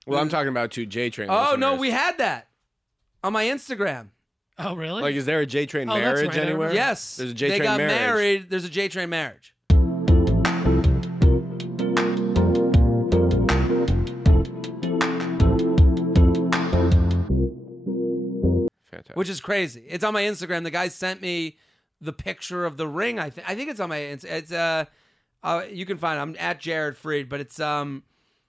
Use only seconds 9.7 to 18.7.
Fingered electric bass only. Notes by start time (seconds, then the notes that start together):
10.08 F2
10.27 A1
10.65 C2
10.84 C2
11.22 C2
12.36 F2
12.74 A#2
13.12 F2
13.31 A#1
13.50 C2
13.88 F1
14.26 F1
15.40 A1
16.16 F2
16.73 F2
17.30 C2
18.43 F2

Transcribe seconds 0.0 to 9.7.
Well, I'm talking about two J Train. Oh no, we had that on my Instagram. Oh, really? Like, is there a J Train Oh, that's marriage right, I anywhere? remember. Yes. There's a J They Train got marriage. married. There's a J Train marriage.